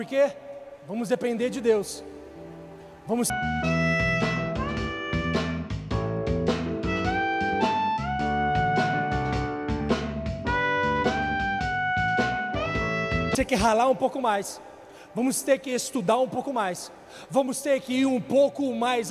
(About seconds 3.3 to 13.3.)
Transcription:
Already playing: F#5
3.42 D#2, open hi-hat
3.62 E2 E3 E4 G4 B4 E5, closed hi-hat
3.99 B1, kick, closed hi-hat
4.20 snare, closed hi-hat
4.37 E4 G4 B4 E5
4.55 D2 E4 G4 B4 D5, kick, closed hi-hat
4.67 snare
4.77 kick, closed hi-hat
5.13 E2, kick, closed hi-hat
5.24 E2
5.33 snare, closed hi-hat
5.70 G#1, kick, closed hi-hat
5.90 A1 A2 E4 G4 A4 C#5, kick, closed hi-hat
6.26 E2, kick, closed hi-hat
6.47 snare, closed hi-hat
6.66 E4 G4 A4 E5
6.83 F#2 E4 G4 A4 A#4 E5, kick, closed hi-hat
6.91 B4, snare
7.04 G5, kick, closed hi-hat
7.40 G2, closed hi-hat
7.52 G2
7.61 A5, snare, closed hi-hat
7.98 C#2 F#5, closed hi-hat
8.19 D2 D3 D4 F#4 A4 D5, closed hi-hat
8.55 A1, kick, closed hi-hat
8.76 snare, closed hi-hat
8.93 D4 F#4 A4 D5
9.10 C2 D4 F#4 A4 D5, kick, closed hi-hat
9.24 snare
9.33 kick, closed hi-hat
9.68 D2 A5, kick, closed hi-hat
9.79 D2 G5
9.89 F#5, snare, closed hi-hat
10.07 E5
10.26 F#1, kick, closed hi-hat
10.45 G1 G2 D4 G4 B4 C#5, kick, closed hi-hat
10.53 D5
10.83 D2, closed hi-hat
10.94 snare
11.04 D2 G5, snare, closed hi-hat
11.22 closed hi-hat
11.40 G2, kick, closed hi-hat
11.60 G1 F#5, kick, closed hi-hat
11.97 A1, kick, closed hi-hat
12.08 closed hi-hat
12.17 B1, snare, closed hi-hat
12.53 G1 D4 G4 B4 E5, kick, open hi-hat
12.65 G#1
12.73 A1 A2 E4 G4 A4 B4, kick, closed hi-hat
12.81 C#5
13.11 E2, kick, closed hi-hat
13.31 closed hi-hat

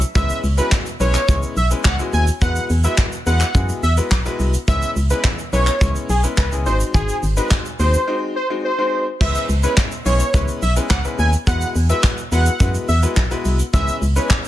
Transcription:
0.01 closed hi-hat, shaker
0.15 C#2 G#3 B3 C#4 E4 B4 E5, kick, shaker
0.29 closed hi-hat, shaker
0.44 C#2, open hi-hat, shaker
0.57 G#3 B3 C#4 E4 F#4 B4, closed hi-hat, shaker
0.71 kick, snare, clap, shaker
0.86 closed hi-hat, shaker
1.00 B1 G#3 B3 C#4 E4 B4 C#5, open hi-hat, shaker
1.14 clap, closed hi-hat, shaker
1.28 C#2 G#3 B3 C#4 E4 C#5, kick, shaker
1.43 closed hi-hat, shaker
1.57 B1 E5, open hi-hat, shaker
1.71 G#3 B3 C#4 E4 B4, closed hi-hat, shaker
1.84 C#2 F#5, kick, snare, clap, shaker
1.99 G#3 B3 C#4 E4 F#4, closed hi-hat, shaker
2.13 D#2 G#5, open hi-hat, shaker
2.27 closed hi-hat, shaker
2.41 E2 G#3 B3 E4 F#4 B4 F#5, kick, shaker
2.56 closed hi-hat, shaker
2.70 E2, open hi-hat, shaker
2.84 G#3 B3 E4 F#4 B4 E5, closed hi-hat, shaker
2.97 kick, snare, clap, shaker
3.12 closed hi-hat, shaker
3.26 E2 G#3 B3 E4 F#4 B4 F#5, open hi-hat, shaker
3.40 clap, closed hi-hat, shaker
3.54 F#2 G#3 B3 E4 F#4 G#4, kick, shaker
3.69 closed hi-hat, shaker
3.83 E2 E5, open hi-hat, shaker
3.97 G#3 B3 E4 F#4 B4, closed hi-hat, shaker
4.11 B1, kick, snare, clap, shaker
4.25 G#3 B3 E4 F#4 B4, closed hi-hat, shaker
4.40 C2, open hi-hat, shaker
4.54 closed hi-hat, shaker
4.68 C#2 G#3 B3 C#4 E4 B4 E5, kick, shaker
4.82 closed hi-hat, shaker
4.96 C#2, open hi-hat, shaker
5.10 G#3 B3 C#4 E4 B4, closed hi-hat, shaker
5.24 kick, snare, clap, shaker
5.38 closed hi-hat, shaker
5.53 B1 G#3 B3 C#4 E4 B4 C#5, open hi-hat, shaker
5.67 clap, closed hi-hat, shaker
5.81 C#2 G#3 B3 C#4 E4 C#5, kick, shaker
5.95 closed hi-hat, shaker
6.09 B1 G#4, open hi-hat, shaker
6.23 G#3 B3 C#4 E4 B4, closed hi-hat, shaker
6.37 C#2 B4, kick, snare, clap, shaker
6.52 G#3 B3 C#4 E4 G#4, closed hi-hat, shaker
6.66 G#1 G#3 C4 D#4 F#4 C5, open hi-hat, shaker
6.80 closed hi-hat, shaker
6.94 G#1 G#4, kick, shaker
7.09 closed hi-hat, shaker
7.23 G#1, open hi-hat, shaker
7.37 G#3 C4 D#4 F#4 B4 C5, closed hi-hat, shaker
7.50 kick, snare, clap, shaker
7.65 closed hi-hat, shaker
7.79 D#2 G#3 C4 D#4 F#4 C5, open hi-hat, shaker
7.94 closed hi-hat, shaker
8.07 G#3 C4 D#4 F#4 C5
8.36 C5
8.50 G#3 C4 D#4 F#4 C5
8.64 C5
8.78 G#3 C4 D#4 F#4 C5
9.21 C#2 G#3 B3 C#4 E4 B4 E5, kick, crash
9.35 closed hi-hat, shaker
9.49 C#2, open hi-hat, shaker
9.63 G#3 B3 C#4 E4 B4 C#5, closed hi-hat, shaker
9.77 kick, snare, clap, shaker
9.91 closed hi-hat, shaker
10.05 B1 G#3 B3 C#4 E4 G#4 C#5, open hi-hat, shaker
10.20 closed hi-hat, shaker
10.34 C#2 G#3 B3 C#4 E4 B4, kick, shaker
10.48 closed hi-hat, shaker
10.62 B1 E5, open hi-hat, shaker
10.76 G#3 B3 C#4 E4 B4, closed hi-hat, shaker
10.90 C#2 F#5, kick, snare, clap, shaker
11.04 G#3 B3 C#4 E4 B4, closed hi-hat, shaker
11.19 D#2 G#5, open hi-hat, shaker
11.33 closed hi-hat, shaker
11.47 E2 G#3 B3 E4 F#4 B4 F#5, kick, shaker
11.61 closed hi-hat, shaker
11.75 E2, open hi-hat, shaker
11.89 G#3 B3 E4 F#4 B4 E5, closed hi-hat, shaker
12.03 kick, snare, clap, shaker
12.18 closed hi-hat, shaker
12.32 E2 G#3 B3 E4 F#4 B4 F#5, open hi-hat, shaker
12.46 closed hi-hat, shaker
12.60 F#2 G#3 B3 E4 F#4 B4, kick, shaker
12.74 closed hi-hat, shaker
12.88 E2 E5, open hi-hat, shaker
13.02 G#3 B3 E4 F#4 B4, closed hi-hat, shaker
13.16 B1, kick, snare, clap, shaker
13.31 G#3 B3 E4 F#4 B4, closed hi-hat, shaker
13.45 C2, open hi-hat, shaker
13.59 closed hi-hat, shaker
13.73 C#2 G#3 B3 C#4 E4 B4 E5, kick, shaker
13.88 closed hi-hat, shaker
14.02 C#2, open hi-hat, shaker
14.16 G#3 B3 C#4 E4 B4 C#5, closed hi-hat, shaker
14.30 kick, snare, clap, shaker
14.44 closed hi-hat, shaker

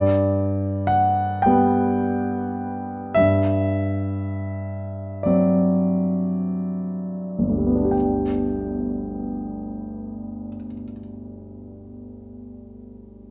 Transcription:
Already playing: G2 D5
0.87 F#5
1.42 G3 B3 G5
3.14 G2 E5
5.23 F#3 C4 D5
7.39 G1
7.48 D2
7.57 G3
7.67 B3
7.76 D4
7.85 G4
7.91 G5

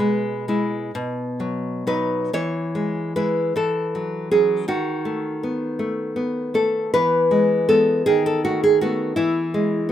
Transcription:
Already playing: B2 B4
0.00 G#3
0.48 G#3 E4
0.95 B2
1.40 F#3
1.87 F#3 D#4 B4
2.33 E3 C#5
2.75 G#3
3.16 G#3 E4 B4
3.56 E3 A4
3.95 F#3
4.31 F#3 C#4 G#4
4.68 D#3 F#4
5.05 A3
5.43 B3
5.79 A3
6.16 B3
6.54 A3 A4
6.94 E3 B4
7.31 G#3
7.69 G#3 B3 A4
8.06 D#3 G#4
8.26 A4
8.44 A3 F#4
8.64 G#4
8.81 A3 B3 F#4
9.16 E3 E4
9.54 G#3

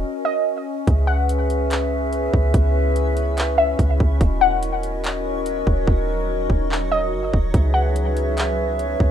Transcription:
Already playing: C#4 F#4 A#4 D#5
0.25 D#5
0.87 C#2 B3 E4 G#4 B4 C#5 E5, kick, closed hi-hat
1.07 F#5
1.29 closed hi-hat
1.50 closed hi-hat
1.71 clap, closed hi-hat
2.13 closed hi-hat
2.34 C#2, kick
2.54 C#2, kick, closed hi-hat
2.96 closed hi-hat
3.17 closed hi-hat
3.38 clap, closed hi-hat
3.58 E5
3.79 C#2, kick, closed hi-hat
4.00 C#2, kick
4.21 D#1 F#3 D#4 F#4 D#5, kick, closed hi-hat
4.41 F#5
4.63 closed hi-hat
4.83 closed hi-hat
5.04 clap, closed hi-hat
5.46 closed hi-hat
5.67 D#1, kick
5.87 D#1, kick
6.50 D#1, kick
6.72 clap
6.92 D#5
7.12 F#1
7.34 D#1, kick
7.54 C#2 B3 C#4 E4 G#4 B4 E5, kick, closed hi-hat
7.74 F#5
7.96 closed hi-hat
8.17 closed hi-hat
8.37 clap, closed hi-hat
8.79 closed hi-hat
9.00 C#2, kick

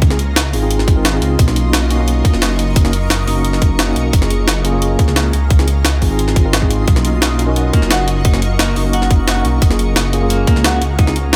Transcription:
Already playing: C#2 D#5
0.02 kick, closed hi-hat
0.10 C4 D#4 F4 G#4, snare
0.19 closed hi-hat
0.36 snare, closed hi-hat
0.53 G#1 C4 D#4 F4 G#4, open hi-hat
0.62 C4 D#4 F4 G#4
0.71 closed hi-hat
0.79 snare
0.88 kick, closed hi-hat
0.96 C4 D#4 F4 A#4
1.05 snare, closed hi-hat
1.13 C4 D#4 F4 G#4
1.22 C#2, closed hi-hat
1.39 B1 A#4 C#6, kick, closed hi-hat
1.47 A#3 C#4 D#4 F#4, snare
1.56 closed hi-hat
1.73 snare, closed hi-hat
1.90 A#3 C#4 D#4 F#4, closed hi-hat
1.98 A#3 C#4 D#4 F#4
2.08 closed hi-hat
2.25 kick, closed hi-hat
2.33 F#1, snare
2.42 snare, closed hi-hat
2.59 closed hi-hat
2.76 kick, closed hi-hat
2.84 A#3 C#4 D#4 F#4, snare
2.93 closed hi-hat
3.10 snare, closed hi-hat
3.27 F#1 A#3 C#4 D#4 F#4, open hi-hat
3.35 A#3 C#4 D#4 F#4
3.45 closed hi-hat
3.53 snare
3.62 kick, closed hi-hat
3.79 snare, closed hi-hat
3.87 A#3 C#4 D#4 F#4
3.96 B1, closed hi-hat
4.13 F#1, kick, closed hi-hat
4.21 A#3 C#4 F4 G#4, snare
4.30 closed hi-hat
4.48 snare, closed hi-hat
4.64 A#3 C#4 F4 G#4, closed hi-hat
4.72 A#3 C#4 F4 G#4
4.82 closed hi-hat
4.99 kick, closed hi-hat
5.08 C#2, snare
5.16 snare, closed hi-hat
5.33 C#2 D#5, closed hi-hat
5.50 kick, closed hi-hat
5.59 C4 D#4 F4 G#4, snare
5.68 closed hi-hat
5.85 snare, closed hi-hat
6.01 G#1 C4 D#4 F4 G#4, kick, open hi-hat
6.10 C4 D#4 F4 G#4
6.19 closed hi-hat
6.28 snare
6.36 G#1, kick, closed hi-hat
6.45 C4 D#4 F4 A#4
6.53 snare, closed hi-hat
6.61 C4 D#4 F4 G#4, kick
6.71 closed hi-hat
6.88 B1 A#4 C#6, kick, closed hi-hat
6.95 A#3 C#4 D#4 F#4, snare
7.05 closed hi-hat
7.22 snare, closed hi-hat
7.39 A#3 C#4 D#4 F#4, closed hi-hat
7.47 C#4 D#4 F#4 A#4
7.56 B3, closed hi-hat
7.73 A#3, kick, closed hi-hat
7.82 F#1, snare
7.90 F#4, snare, closed hi-hat
8.08 closed hi-hat
8.25 D#4, kick, closed hi-hat
8.33 A#3 C#4 D#4 F#4, snare
8.42 closed hi-hat
8.59 A#3, snare, closed hi-hat
8.76 F#1 A#3 C#4 D#4 F#4, open hi-hat
8.84 A#3 C#4 D#4 F#4
8.93 F#4, closed hi-hat
9.02 snare
9.11 kick, closed hi-hat
9.28 F#4, snare, closed hi-hat
9.36 A#3 C#4 D#4 F#4
9.45 B1, closed hi-hat
9.62 F#1, kick, closed hi-hat
9.70 A#3 C#4 F4 G#4, snare
9.79 closed hi-hat
9.96 snare, closed hi-hat
10.13 A#3 C#4 F4 G#4, closed hi-hat
10.21 A#3 C#4 F4 G#4
10.30 A#3, closed hi-hat
10.47 A#3, kick, closed hi-hat
10.56 C#2, snare
10.64 F#4, snare, closed hi-hat
10.82 C#2, closed hi-hat
10.99 D#4, kick, closed hi-hat
11.07 C4 D#4 F4 G#4, snare
11.16 closed hi-hat

